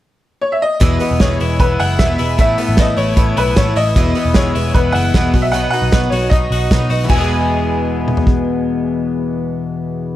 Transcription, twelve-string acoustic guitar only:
0.80 E2 B2 E3 G#3 B3 E4
0.99 E3 G#3 B3 E4
1.20 E2 B2 E3 G#3 B3 E4
1.40 E3 G#3 B3 E4
1.59 E3 G#3 B3 E4
2.00 E2 B2 E3 G#3 B3 E4
2.18 E3 G#3 B3 E4
2.38 A2 E3 A3 B3 E4
2.58 A3 B3 E4
2.77 A2 E3 A3 B3 E4
2.97 A3 B3 E4
3.16 E3 A3 B3 E4
3.56 A2 E3 A3 B3 E4
3.77 A3 B3 E4
3.96 E2 B2 E3 G#3 B3 E4
4.15 E3 G#3 B3 E4
4.35 E2 B2 E3 G#3 B3 E4
4.55 E3 G#3 B3 E4
4.74 E3 G#3 B3 E4
5.14 E2 B2 E3 G#3 B3 E4
5.34 B3 D#4 F#4
5.53 B2 F#3 B3 D#4 F#4
5.73 B3 D#4 F#4
5.91 B2 F#3 B3 D#4 F#4
6.12 B3 D#4 F#4
6.31 F#3 B3 D#4 F#4
6.71 B2 F#3 B3 D#4 F#4
6.89 B3 D#4 F#4
7.04 E2
7.09 B2
7.13 E3
7.17 G#3 B3
7.24 G#4

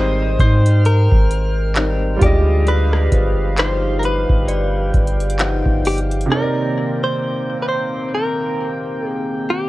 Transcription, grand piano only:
Already playing: G#3 D#4 G4 A#4 C5
2.16 G3 F4
2.21 G#3 D5
2.26 D#5
6.26 C3 C4
6.31 D#4 A#4
6.35 C#5
6.42 D5

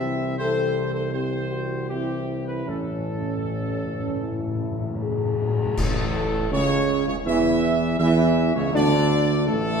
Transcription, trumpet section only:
Already playing: E5
0.38 C5
0.94 C5
1.13 C5
1.89 G4
2.48 B4
2.68 A4
5.77 A4
6.53 C#5
7.08 C#5
7.27 E5
7.99 E5
8.55 C#5
8.75 D5
9.48 A4

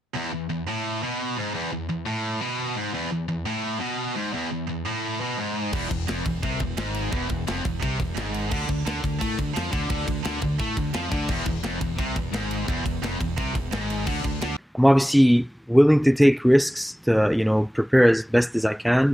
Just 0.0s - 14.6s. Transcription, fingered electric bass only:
5.73 E1
5.91 E1
6.09 F1
6.26 E1
6.43 C2
6.61 E1
6.78 G#1
7.12 E1
7.30 E1
7.48 F1
7.65 E1
7.83 C2
8.00 E1
8.17 G#1
8.51 D2
8.69 D2
8.86 D2
9.03 D2
9.22 A2
9.39 D2
9.57 F2
9.73 D2
9.90 D2
10.08 D2
10.26 D2
10.42 D2
10.60 A2
10.77 D2
10.95 F2
11.12 D2
11.30 E1
11.47 E1
11.64 F1
11.82 E1
11.98 C2
12.16 E1
12.33 G#1
12.68 E1
12.85 E1
13.02 F1
13.20 E1
13.38 C2
13.55 E1
13.73 G#1
14.07 D2
14.25 D2
14.43 D2

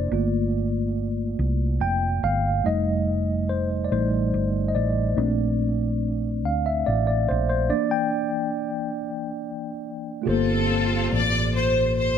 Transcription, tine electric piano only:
Already playing: A#3 D4 E4 C5 D5
0.12 A3 A#3 F4
1.81 G5
2.24 F5
2.64 G3 A3 D#4 D#5
3.49 C5
3.85 D5
3.91 G3 A3 D#4 C5
4.68 D#5
4.75 D5
5.17 A3 C4 D4
6.45 F5
6.66 E5
6.86 D5
7.07 D5
7.29 C5
7.49 C5
7.69 E3 A#3 D4 D5
7.91 G5
10.22 G2 A3 F4 G4
10.27 A#3 A4 C5

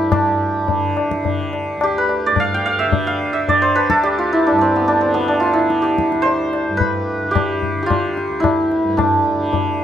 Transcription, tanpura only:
Already playing: D2 G2 D3
0.12 G2
0.67 D3
1.22 D3
1.77 D2
2.31 G2
2.86 D3
3.42 D3
3.96 D2
4.51 G2
5.05 D3
5.58 D3
6.14 D2
6.69 G2
7.23 D3
7.76 D3
8.29 D2
8.83 G2
9.36 D3

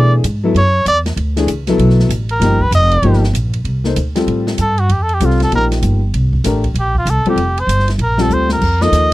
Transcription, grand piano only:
Already playing: E3 A3 D4 G#4
0.44 F#3 B3 E4 A4
1.36 E3 A3 D4 G#4
1.68 F#3 B3 E4 A4
2.40 F3 A#3 D#4 G4
3.04 F3 A#3 D#4 G4
3.85 A#3 D#4 A4 C5
4.15 G3 C4 F4 A4
5.21 G3 C4 F4 A4
5.52 F3 A#3 D#4 G4
6.45 A3 D4 G4 A#4
7.26 G3 C4 F4 A4
8.19 G3 C4 F4 A4
8.81 F3 A#3 D#4 A4

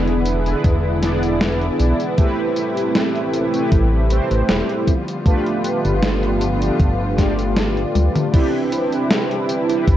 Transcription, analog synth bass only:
Already playing: E1
0.65 E1
1.80 B1
3.72 A1
4.31 A1
4.49 E1
5.85 G1
6.80 G1
7.95 D2
9.88 C2

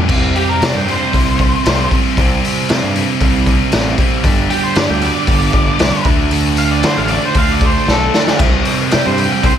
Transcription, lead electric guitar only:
0.36 G4
0.49 A#4
0.64 D5
0.77 G5
0.91 C5
4.50 G4
4.63 C5
4.77 D5
4.90 G5
5.05 D5
6.58 F5
6.71 D5
6.85 C5
6.98 F5
7.10 D5
7.25 C5
7.38 F5
7.52 D5
7.66 C5
7.90 A4
8.92 G5
9.06 C5
9.19 G5
9.33 G5
9.44 C5

